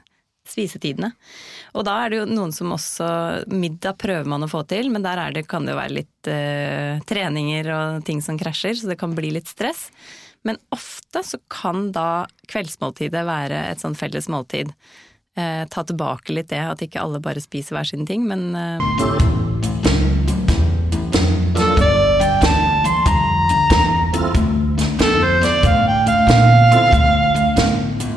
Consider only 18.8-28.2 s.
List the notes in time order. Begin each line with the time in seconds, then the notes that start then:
Already playing: A2 D3 B3 C6
18.98 D3 B3 C#4 E4 G4 A4, closed hi-hat
19.19 A1 A2 E3, kick, closed hi-hat
19.63 A2 E3, closed hi-hat
19.83 C#2 A2 F#3, snare, closed hi-hat
20.28 A2 F#3, closed hi-hat
20.48 E2 A2 E3, kick, snare, closed hi-hat
20.92 A2 E3, closed hi-hat
21.12 F2 A2 F#3, snare, closed hi-hat
21.55 A2 F#3 A#3 D4 F4 A4, snare, closed hi-hat
21.76 G1 G2 D3, kick, closed hi-hat
21.81 D5
22.20 G2 D3 G5, closed hi-hat
22.41 D2 G2 E3, snare, closed hi-hat
22.45 A5
22.84 G2 E3 C6, closed hi-hat
23.06 F2 G2 D3 A#5, kick, closed hi-hat
23.49 G2 D3, closed hi-hat
23.70 E2 G2 E3, kick, snare, closed hi-hat
24.13 G2 E3 C4 E4 F4 A4, closed hi-hat
24.34 D2 D3 A3, kick, closed hi-hat
24.78 D3 A3, snare, closed hi-hat
24.99 F2 D3 B3 A4, snare, closed hi-hat
25.24 C5
25.41 D3 B3 D5, snare, closed hi-hat
25.63 A2 D3 A3 F5, kick, closed hi-hat
25.87 G5
26.06 D3 A3 F5, closed hi-hat
26.27 A#2 D3 B3, snare, closed hi-hat
26.71 D3 B3 C4 E4 F4 A4, closed hi-hat
26.91 D2 D3 A3, kick, closed hi-hat
27.34 D3 A3, closed hi-hat
27.56 A2 D3 B3, snare, closed hi-hat
28.00 D3 B3, closed hi-hat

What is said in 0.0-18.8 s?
spisetidene. Og da er det jo noen som også Middag prøver man å få til, men der er det, kan det jo være litt eh, treninger og ting som krasjer, så det kan bli litt stress. Men ofte så kan da kveldsmåltidet være et sånn felles måltid eh, ta tilbake litt det, at ikke alle bare spiser hver sin ting, men, eh,